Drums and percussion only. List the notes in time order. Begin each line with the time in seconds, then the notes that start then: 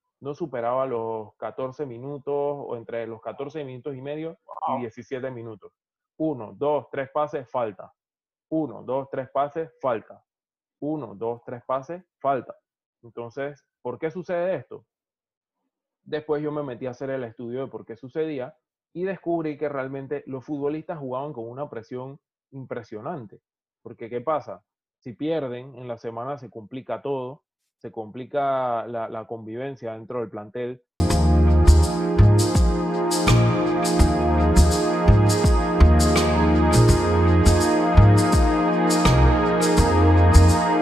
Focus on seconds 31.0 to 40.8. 31.10 shaker
31.68 shaker
31.83 shaker
32.39 shaker
32.55 kick, shaker
33.12 shaker
33.27 cross-stick, shaker
33.85 shaker
34.00 shaker
34.57 shaker
34.72 shaker
35.30 shaker
35.44 kick, shaker
36.00 shaker
36.16 cross-stick, shaker
36.73 shaker
36.89 shaker
37.46 shaker
37.61 shaker
38.18 shaker
38.33 kick, shaker
38.91 shaker
39.05 cross-stick, shaker
39.62 shaker
39.77 shaker
40.35 shaker
40.49 shaker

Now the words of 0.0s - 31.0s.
no superaba los 14 minutos o entre los 14 minutos y medio y 17 minutos. Uno, dos, tres pases, falta. Uno, dos, tres pases, falta. Uno, dos, tres pases, falta. Entonces, ¿por qué sucede esto? Después yo me metí a hacer el estudio de por qué sucedía y descubrí que realmente los futbolistas jugaban con una presión impresionante. Porque, ¿qué pasa? Si pierden, en la semana se complica todo, se complica la, la, convivencia dentro del plantel,